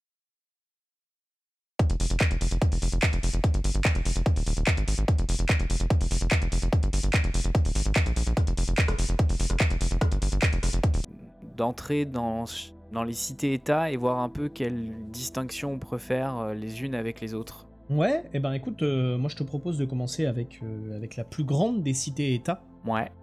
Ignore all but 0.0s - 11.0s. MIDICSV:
0, 0, Header, 1, 3, 480
1, 0, Start_track
1, 0, Key_signature, -4, "minor"
1, 0, Tempo, 410959
1, 2095, Time_signature, 4, 2, 24, 8
1, 12903, End_track
2, 0, Start_track
2, 0, Title_t, "Analog synth bass"
2, 0, Program_c, 0, 38
2, 2215, Note_on_c, 0, 29, 88
2, 2293, Note_off_c, 0, 29, 0
2, 2335, Note_on_c, 0, 29, 98
2, 2413, Note_off_c, 0, 29, 0
2, 2455, Note_on_c, 0, 29, 90
2, 2533, Note_off_c, 0, 29, 0
2, 2695, Note_on_c, 0, 29, 84
2, 2773, Note_off_c, 0, 29, 0
2, 2815, Note_on_c, 0, 29, 99
2, 2893, Note_off_c, 0, 29, 0
2, 2935, Note_on_c, 0, 29, 91
2, 3013, Note_off_c, 0, 29, 0
2, 3175, Note_on_c, 0, 29, 86
2, 3253, Note_off_c, 0, 29, 0
2, 3295, Note_on_c, 0, 29, 100
2, 3373, Note_off_c, 0, 29, 0
2, 3415, Note_on_c, 0, 29, 91
2, 3493, Note_off_c, 0, 29, 0
2, 3655, Note_on_c, 0, 29, 88
2, 3733, Note_off_c, 0, 29, 0
2, 3775, Note_on_c, 0, 29, 103
2, 3853, Note_off_c, 0, 29, 0
2, 3895, Note_on_c, 0, 29, 92
2, 3973, Note_off_c, 0, 29, 0
2, 4135, Note_on_c, 0, 31, 91
2, 4213, Note_off_c, 0, 31, 0
2, 4255, Note_on_c, 0, 31, 100
2, 4333, Note_off_c, 0, 31, 0
2, 4375, Note_on_c, 0, 31, 91
2, 4453, Note_off_c, 0, 31, 0
2, 4615, Note_on_c, 0, 29, 87
2, 4692, Note_off_c, 0, 29, 0
2, 4735, Note_on_c, 0, 29, 98
2, 4813, Note_off_c, 0, 29, 0
2, 4855, Note_on_c, 0, 29, 93
2, 4933, Note_off_c, 0, 29, 0
2, 5095, Note_on_c, 0, 27, 88
2, 5173, Note_off_c, 0, 27, 0
2, 5215, Note_on_c, 0, 27, 98
2, 5293, Note_off_c, 0, 27, 0
2, 5335, Note_on_c, 0, 27, 92
2, 5413, Note_off_c, 0, 27, 0
2, 5575, Note_on_c, 0, 32, 84
2, 5653, Note_off_c, 0, 32, 0
2, 5695, Note_on_c, 0, 32, 97
2, 5773, Note_off_c, 0, 32, 0
2, 5815, Note_on_c, 0, 32, 95
2, 5893, Note_off_c, 0, 32, 0
2, 6055, Note_on_c, 0, 29, 89
2, 6133, Note_off_c, 0, 29, 0
2, 6175, Note_on_c, 0, 29, 101
2, 6253, Note_off_c, 0, 29, 0
2, 6295, Note_on_c, 0, 29, 89
2, 6373, Note_off_c, 0, 29, 0
2, 6535, Note_on_c, 0, 29, 86
2, 6613, Note_off_c, 0, 29, 0
2, 6655, Note_on_c, 0, 29, 99
2, 6733, Note_off_c, 0, 29, 0
2, 6775, Note_on_c, 0, 29, 91
2, 6852, Note_off_c, 0, 29, 0
2, 7015, Note_on_c, 0, 29, 85
2, 7093, Note_off_c, 0, 29, 0
2, 7135, Note_on_c, 0, 29, 97
2, 7213, Note_off_c, 0, 29, 0
2, 7256, Note_on_c, 0, 29, 93
2, 7333, Note_off_c, 0, 29, 0
2, 7496, Note_on_c, 0, 29, 86
2, 7573, Note_off_c, 0, 29, 0
2, 7616, Note_on_c, 0, 29, 99
2, 7693, Note_off_c, 0, 29, 0
2, 7736, Note_on_c, 0, 29, 94
2, 7813, Note_off_c, 0, 29, 0
2, 7976, Note_on_c, 0, 31, 90
2, 8053, Note_off_c, 0, 31, 0
2, 8095, Note_on_c, 0, 31, 100
2, 8173, Note_off_c, 0, 31, 0
2, 8215, Note_on_c, 0, 31, 89
2, 8293, Note_off_c, 0, 31, 0
2, 8455, Note_on_c, 0, 29, 85
2, 8533, Note_off_c, 0, 29, 0
2, 8576, Note_on_c, 0, 29, 101
2, 8653, Note_off_c, 0, 29, 0
2, 8696, Note_on_c, 0, 29, 92
2, 8773, Note_off_c, 0, 29, 0
2, 8936, Note_on_c, 0, 27, 87
2, 9013, Note_off_c, 0, 27, 0
2, 9056, Note_on_c, 0, 32, 101
2, 9133, Note_off_c, 0, 32, 0
2, 9176, Note_on_c, 0, 32, 94
2, 9253, Note_off_c, 0, 32, 0
2, 9415, Note_on_c, 0, 34, 85
2, 9493, Note_off_c, 0, 34, 0
2, 9535, Note_on_c, 0, 34, 99
2, 9613, Note_off_c, 0, 34, 0
2, 9656, Note_on_c, 0, 34, 96
2, 9733, Note_off_c, 0, 34, 0
2, 9895, Note_on_c, 0, 29, 88
2, 9973, Note_off_c, 0, 29, 0
2, 10015, Note_on_c, 0, 29, 101
2, 10093, Note_off_c, 0, 29, 0
2, 10135, Note_on_c, 0, 29, 88
2, 10213, Note_off_c, 0, 29, 0
2, 10375, Note_on_c, 0, 29, 85
2, 10453, Note_off_c, 0, 29, 0
2, 10495, Note_on_c, 0, 29, 101
2, 10573, Note_off_c, 0, 29, 0
2, 10615, Note_on_c, 0, 29, 95
2, 10693, Note_off_c, 0, 29, 0
2, 10855, Note_on_c, 0, 29, 87
2, 10933, Note_off_c, 0, 29, 0
2, 10975, Note_on_c, 0, 29, 96
2, 11053, Note_off_c, 0, 29, 0
2, 11095, Note_on_c, 0, 29, 95
2, 11173, Note_off_c, 0, 29, 0
2, 11335, Note_on_c, 0, 29, 85
2, 11413, Note_off_c, 0, 29, 0
2, 11455, Note_on_c, 0, 29, 101
2, 11533, Note_off_c, 0, 29, 0
2, 11575, Note_on_c, 0, 29, 94
2, 11653, Note_off_c, 0, 29, 0
2, 11815, Note_on_c, 0, 31, 88
2, 11893, Note_off_c, 0, 31, 0
2, 11935, Note_on_c, 0, 31, 100
2, 12013, Note_off_c, 0, 31, 0
2, 12055, Note_on_c, 0, 31, 92
2, 12133, Note_off_c, 0, 31, 0
2, 12295, Note_on_c, 0, 29, 84
2, 12373, Note_off_c, 0, 29, 0
2, 12415, Note_on_c, 0, 29, 98
2, 12493, Note_off_c, 0, 29, 0
2, 12535, Note_on_c, 0, 29, 94
2, 12613, Note_off_c, 0, 29, 0
2, 12775, Note_on_c, 0, 27, 87
2, 12853, Note_off_c, 0, 27, 0
2, 12903, End_track
3, 0, Start_track
3, 0, Title_t, "Drums"
3, 2095, Note_on_c, 9, 36, 115
3, 2096, Note_on_c, 9, 42, 68
3, 2212, Note_off_c, 9, 36, 0
3, 2212, Note_off_c, 9, 42, 0
3, 2215, Note_on_c, 9, 42, 70
3, 2332, Note_off_c, 9, 42, 0
3, 2335, Note_on_c, 9, 46, 105
3, 2452, Note_off_c, 9, 46, 0
3, 2455, Note_on_c, 9, 42, 68
3, 2572, Note_off_c, 9, 42, 0
3, 2575, Note_on_c, 9, 36, 126
3, 2575, Note_on_c, 9, 39, 125
3, 2575, Note_on_c, 9, 42, 71
3, 2692, Note_off_c, 9, 36, 0
3, 2692, Note_off_c, 9, 39, 0
3, 2692, Note_off_c, 9, 42, 0
3, 2695, Note_on_c, 9, 42, 67
3, 2812, Note_off_c, 9, 42, 0
3, 2815, Note_on_c, 9, 46, 107
3, 2932, Note_off_c, 9, 46, 0
3, 2935, Note_on_c, 9, 42, 70
3, 3052, Note_off_c, 9, 42, 0
3, 3055, Note_on_c, 9, 36, 120
3, 3055, Note_on_c, 9, 42, 70
3, 3172, Note_off_c, 9, 36, 0
3, 3172, Note_off_c, 9, 42, 0
3, 3175, Note_on_c, 9, 46, 61
3, 3292, Note_off_c, 9, 46, 0
3, 3295, Note_on_c, 9, 46, 108
3, 3412, Note_off_c, 9, 46, 0
3, 3415, Note_on_c, 9, 42, 68
3, 3532, Note_off_c, 9, 42, 0
3, 3535, Note_on_c, 9, 36, 121
3, 3536, Note_on_c, 9, 39, 126
3, 3536, Note_on_c, 9, 42, 67
3, 3652, Note_off_c, 9, 36, 0
3, 3652, Note_off_c, 9, 39, 0
3, 3652, Note_off_c, 9, 42, 0
3, 3655, Note_on_c, 9, 42, 72
3, 3772, Note_off_c, 9, 42, 0
3, 3775, Note_on_c, 9, 46, 103
3, 3892, Note_off_c, 9, 46, 0
3, 3895, Note_on_c, 9, 42, 66
3, 4012, Note_off_c, 9, 42, 0
3, 4015, Note_on_c, 9, 36, 119
3, 4015, Note_on_c, 9, 42, 66
3, 4132, Note_off_c, 9, 36, 0
3, 4132, Note_off_c, 9, 42, 0
3, 4135, Note_on_c, 9, 42, 71
3, 4252, Note_off_c, 9, 42, 0
3, 4255, Note_on_c, 9, 46, 111
3, 4372, Note_off_c, 9, 46, 0
3, 4375, Note_on_c, 9, 42, 66
3, 4492, Note_off_c, 9, 42, 0
3, 4495, Note_on_c, 9, 36, 127
3, 4495, Note_on_c, 9, 39, 127
3, 4495, Note_on_c, 9, 42, 70
3, 4612, Note_off_c, 9, 36, 0
3, 4612, Note_off_c, 9, 39, 0
3, 4612, Note_off_c, 9, 42, 0
3, 4615, Note_on_c, 9, 42, 67
3, 4732, Note_off_c, 9, 42, 0
3, 4735, Note_on_c, 9, 46, 105
3, 4852, Note_off_c, 9, 46, 0
3, 4855, Note_on_c, 9, 42, 69
3, 4972, Note_off_c, 9, 42, 0
3, 4975, Note_on_c, 9, 36, 124
3, 4975, Note_on_c, 9, 42, 63
3, 5092, Note_off_c, 9, 36, 0
3, 5092, Note_off_c, 9, 42, 0
3, 5095, Note_on_c, 9, 46, 62
3, 5212, Note_off_c, 9, 46, 0
3, 5215, Note_on_c, 9, 46, 108
3, 5332, Note_off_c, 9, 46, 0
3, 5335, Note_on_c, 9, 42, 65
3, 5452, Note_off_c, 9, 42, 0
3, 5455, Note_on_c, 9, 36, 126
3, 5455, Note_on_c, 9, 39, 122
3, 5455, Note_on_c, 9, 42, 66
3, 5572, Note_off_c, 9, 36, 0
3, 5572, Note_off_c, 9, 39, 0
3, 5572, Note_off_c, 9, 42, 0
3, 5576, Note_on_c, 9, 42, 70
3, 5692, Note_off_c, 9, 42, 0
3, 5696, Note_on_c, 9, 46, 106
3, 5812, Note_off_c, 9, 46, 0
3, 5816, Note_on_c, 9, 42, 67
3, 5933, Note_off_c, 9, 42, 0
3, 5935, Note_on_c, 9, 36, 123
3, 5936, Note_on_c, 9, 42, 63
3, 6052, Note_off_c, 9, 36, 0
3, 6052, Note_off_c, 9, 42, 0
3, 6055, Note_on_c, 9, 42, 65
3, 6172, Note_off_c, 9, 42, 0
3, 6175, Note_on_c, 9, 46, 113
3, 6292, Note_off_c, 9, 46, 0
3, 6296, Note_on_c, 9, 42, 63
3, 6412, Note_off_c, 9, 42, 0
3, 6415, Note_on_c, 9, 36, 127
3, 6416, Note_on_c, 9, 39, 123
3, 6416, Note_on_c, 9, 42, 66
3, 6532, Note_off_c, 9, 36, 0
3, 6532, Note_off_c, 9, 39, 0
3, 6532, Note_off_c, 9, 42, 0
3, 6535, Note_on_c, 9, 42, 63
3, 6652, Note_off_c, 9, 42, 0
3, 6656, Note_on_c, 9, 46, 108
3, 6772, Note_off_c, 9, 46, 0
3, 6776, Note_on_c, 9, 42, 64
3, 6892, Note_off_c, 9, 42, 0
3, 6895, Note_on_c, 9, 36, 127
3, 6896, Note_on_c, 9, 42, 63
3, 7012, Note_off_c, 9, 36, 0
3, 7012, Note_off_c, 9, 42, 0
3, 7016, Note_on_c, 9, 46, 61
3, 7132, Note_off_c, 9, 46, 0
3, 7135, Note_on_c, 9, 46, 112
3, 7252, Note_off_c, 9, 46, 0
3, 7255, Note_on_c, 9, 42, 63
3, 7372, Note_off_c, 9, 42, 0
3, 7375, Note_on_c, 9, 36, 127
3, 7376, Note_on_c, 9, 39, 123
3, 7376, Note_on_c, 9, 42, 62
3, 7492, Note_off_c, 9, 36, 0
3, 7492, Note_off_c, 9, 39, 0
3, 7492, Note_off_c, 9, 42, 0
3, 7496, Note_on_c, 9, 42, 67
3, 7612, Note_off_c, 9, 42, 0
3, 7615, Note_on_c, 9, 46, 109
3, 7732, Note_off_c, 9, 46, 0
3, 7735, Note_on_c, 9, 42, 64
3, 7852, Note_off_c, 9, 42, 0
3, 7855, Note_on_c, 9, 36, 121
3, 7855, Note_on_c, 9, 42, 60
3, 7972, Note_off_c, 9, 36, 0
3, 7972, Note_off_c, 9, 42, 0
3, 7976, Note_on_c, 9, 42, 64
3, 8092, Note_off_c, 9, 42, 0
3, 8096, Note_on_c, 9, 46, 108
3, 8212, Note_off_c, 9, 46, 0
3, 8215, Note_on_c, 9, 42, 65
3, 8332, Note_off_c, 9, 42, 0
3, 8335, Note_on_c, 9, 36, 127
3, 8336, Note_on_c, 9, 39, 120
3, 8336, Note_on_c, 9, 42, 65
3, 8452, Note_off_c, 9, 36, 0
3, 8452, Note_off_c, 9, 39, 0
3, 8452, Note_off_c, 9, 42, 0
3, 8456, Note_on_c, 9, 42, 64
3, 8572, Note_off_c, 9, 42, 0
3, 8576, Note_on_c, 9, 46, 110
3, 8693, Note_off_c, 9, 46, 0
3, 8696, Note_on_c, 9, 42, 64
3, 8813, Note_off_c, 9, 42, 0
3, 8815, Note_on_c, 9, 36, 127
3, 8816, Note_on_c, 9, 42, 60
3, 8932, Note_off_c, 9, 36, 0
3, 8933, Note_off_c, 9, 42, 0
3, 8936, Note_on_c, 9, 46, 62
3, 9053, Note_off_c, 9, 46, 0
3, 9056, Note_on_c, 9, 46, 110
3, 9172, Note_off_c, 9, 46, 0
3, 9175, Note_on_c, 9, 42, 62
3, 9292, Note_off_c, 9, 42, 0
3, 9295, Note_on_c, 9, 36, 124
3, 9296, Note_on_c, 9, 39, 116
3, 9296, Note_on_c, 9, 42, 62
3, 9412, Note_off_c, 9, 36, 0
3, 9412, Note_off_c, 9, 39, 0
3, 9412, Note_off_c, 9, 42, 0
3, 9415, Note_on_c, 9, 42, 64
3, 9532, Note_off_c, 9, 42, 0
3, 9535, Note_on_c, 9, 46, 103
3, 9652, Note_off_c, 9, 46, 0
3, 9655, Note_on_c, 9, 42, 61
3, 9772, Note_off_c, 9, 42, 0
3, 9775, Note_on_c, 9, 36, 115
3, 9775, Note_on_c, 9, 37, 41
3, 9775, Note_on_c, 9, 42, 64
3, 9892, Note_off_c, 9, 36, 0
3, 9892, Note_off_c, 9, 37, 0
3, 9892, Note_off_c, 9, 42, 0
3, 9895, Note_on_c, 9, 42, 63
3, 10012, Note_off_c, 9, 42, 0
3, 10015, Note_on_c, 9, 46, 107
3, 10132, Note_off_c, 9, 46, 0
3, 10135, Note_on_c, 9, 42, 62
3, 10252, Note_off_c, 9, 42, 0
3, 10255, Note_on_c, 9, 36, 124
3, 10255, Note_on_c, 9, 39, 118
3, 10255, Note_on_c, 9, 42, 66
3, 10372, Note_off_c, 9, 36, 0
3, 10372, Note_off_c, 9, 39, 0
3, 10372, Note_off_c, 9, 42, 0
3, 10375, Note_on_c, 9, 37, 87
3, 10375, Note_on_c, 9, 42, 65
3, 10492, Note_off_c, 9, 37, 0
3, 10492, Note_off_c, 9, 42, 0
3, 10495, Note_on_c, 9, 46, 109
3, 10612, Note_off_c, 9, 46, 0
3, 10615, Note_on_c, 9, 42, 65
3, 10731, Note_off_c, 9, 42, 0
3, 10735, Note_on_c, 9, 36, 120
3, 10735, Note_on_c, 9, 42, 61
3, 10852, Note_off_c, 9, 36, 0
3, 10852, Note_off_c, 9, 42, 0
3, 10855, Note_on_c, 9, 46, 60
3, 10972, Note_off_c, 9, 46, 0
3, 10975, Note_on_c, 9, 46, 106
3, 11092, Note_off_c, 9, 46, 0
3, 11095, Note_on_c, 9, 37, 41
3, 11095, Note_on_c, 9, 42, 64
3, 11212, Note_off_c, 9, 37, 0
3, 11212, Note_off_c, 9, 42, 0
3, 11215, Note_on_c, 9, 36, 121
3, 11215, Note_on_c, 9, 39, 110
3, 11215, Note_on_c, 9, 42, 65
3, 11332, Note_off_c, 9, 36, 0
3, 11332, Note_off_c, 9, 39, 0
3, 11332, Note_off_c, 9, 42, 0
3, 11335, Note_on_c, 9, 42, 67
3, 11452, Note_off_c, 9, 42, 0
3, 11455, Note_on_c, 9, 46, 103
3, 11572, Note_off_c, 9, 46, 0
3, 11575, Note_on_c, 9, 42, 61
3, 11692, Note_off_c, 9, 42, 0
3, 11695, Note_on_c, 9, 36, 115
3, 11695, Note_on_c, 9, 37, 82
3, 11695, Note_on_c, 9, 42, 63
3, 11812, Note_off_c, 9, 36, 0
3, 11812, Note_off_c, 9, 37, 0
3, 11812, Note_off_c, 9, 42, 0
3, 11815, Note_on_c, 9, 42, 67
3, 11932, Note_off_c, 9, 42, 0
3, 11935, Note_on_c, 9, 46, 99
3, 12052, Note_off_c, 9, 46, 0
3, 12055, Note_on_c, 9, 42, 63
3, 12172, Note_off_c, 9, 42, 0
3, 12175, Note_on_c, 9, 36, 117
3, 12175, Note_on_c, 9, 39, 118
3, 12175, Note_on_c, 9, 42, 68
3, 12292, Note_off_c, 9, 36, 0
3, 12292, Note_off_c, 9, 39, 0
3, 12292, Note_off_c, 9, 42, 0
3, 12295, Note_on_c, 9, 42, 65
3, 12412, Note_off_c, 9, 42, 0
3, 12415, Note_on_c, 9, 37, 41
3, 12415, Note_on_c, 9, 46, 102
3, 12532, Note_off_c, 9, 37, 0
3, 12532, Note_off_c, 9, 46, 0
3, 12535, Note_on_c, 9, 42, 66
3, 12652, Note_off_c, 9, 42, 0
3, 12655, Note_on_c, 9, 36, 119
3, 12655, Note_on_c, 9, 42, 66
3, 12772, Note_off_c, 9, 36, 0
3, 12772, Note_off_c, 9, 42, 0
3, 12775, Note_on_c, 9, 46, 60
3, 12892, Note_off_c, 9, 46, 0
3, 12903, End_track
0, 0, End_of_file